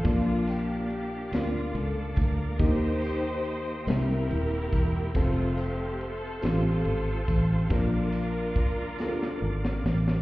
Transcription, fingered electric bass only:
X:1
M:6/8
L:1/8
Q:3/8=47
K:Bb
V:1 name="Fingered electric bass" clef=bass
B,,,3 D,, _D,, =D,, | E,,3 C,, E,,, =E,,, | F,,,3 A,,, _A,,, =A,,, | B,,,3 D,, _A,,, =A,,, |]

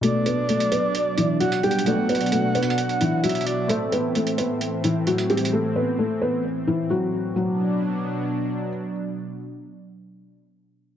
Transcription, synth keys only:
X:1
M:4/4
L:1/8
Q:1/4=131
K:Bphr
V:1 name="Synth keys"
[B,,B,Fd]8 | [B,,B,Fd]8 | [A,Ace]8 | z8 |
z8 | z8 |]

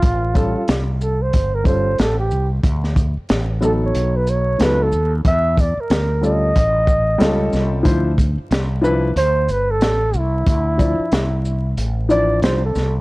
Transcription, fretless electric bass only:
X:1
M:4/4
L:1/16
Q:"Swing 16ths" 1/4=92
K:Ddor
V:1 name="Fretless electric bass" clef=bass
A,,,3 z ^B,,,4 G,,,4 A,,,2 B,,,2 | D,,3 z A,,,4 B,,,4 ^C,,2 ^D,,2 | E,,3 z D,,4 A,,,4 ^C,,2 ^B,,,2 | D,,3 z C,,4 D,,2 G,,,2 A,,,2 C,,2 |
D,,3 z C,,4 A,,,4 C,,2 C,,2 |]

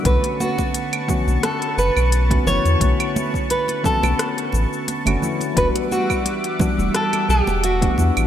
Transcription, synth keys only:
X:1
M:4/4
L:1/16
Q:"Swing 16ths" 1/4=87
K:Edor
V:1 name="Synth keys"
[D,A,B,CF]6 [D,A,B,CF]4 z3 [D,A,B,CF] [D,A,B,CE]2 | [D,A,B,CF]6 [D,A,B,CF]4 z3 [D,A,B,CF] [D,A,B,CE]2 | [E,G,B,DF]6 [E,G,B,DF]4 z3 [E,G,B,DF] [E,G,B,DE]2 |]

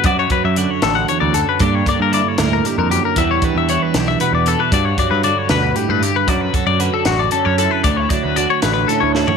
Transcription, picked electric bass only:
X:1
M:6/8
L:1/16
Q:3/8=77
K:D
V:1 name="Picked electric bass" clef=bass
F,,2 z F,,2 z A,,,2 z D,,2 z | G,,2 z G,,2 z D,,2 z =F,,2 z | E,,2 z E,,2 z B,,,2 z E,,2 z | G,,2 z G,,2 z D,,2 z G,,2 z |
F,,2 z F,,2 z A,,,2 z F,,2 z | D,,2 z D,,2 z A,,,2 z D,,2 z |]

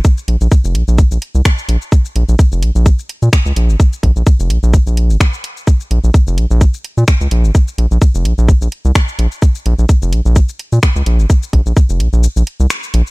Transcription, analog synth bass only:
X:1
M:4/4
L:1/16
Q:"Swing 16ths" 1/4=128
K:Bbm
V:1 name="Analog synth bass" clef=bass
z2 B,,, B,,, z F,,, B,,, B,,, z B,,, z C,, z2 B,,, z | z2 B,,, B,,, z F,,, B,,, B,,, z3 B,, z D,, B,,, A,,, | z2 B,,, B,,, z F,,, B,,, B,,, z B,,,2 A,,, z4 | z2 B,,, B,,, z F,,, B,,, B,,, z3 B,, z D,, B,,, A,,, |
z2 B,,, B,,, z F,,, B,,, B,,, z B,,, z C,, z2 B,,, z | z2 B,,, B,,, z F,,, B,,, B,,, z3 B,, z D,, B,,, A,,, | z2 B,,, B,,, z F,,, B,,, B,,, z B,,, z C,, z2 B,,, z |]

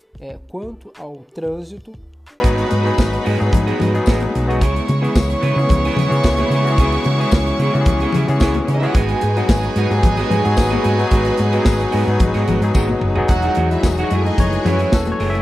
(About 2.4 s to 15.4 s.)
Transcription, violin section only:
X:1
M:4/4
L:1/16
Q:1/4=110
K:G#phr
V:1 name="Violin section"
[Bb]12- [Bb]2 z2 | [cc']16- | [cc']12- [cc']3/2 z/2 [Cc]/2 [Dd]/2 [Ee]/2 [Ff]/2 | [Gg]16- |
[Gg]12- [Gg]2 z2 | [Ff]2 z [Ee] z [Ff] z [Dd]3 [Cc]2 z4 |]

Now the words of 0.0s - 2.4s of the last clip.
é, quanto ao trânsito,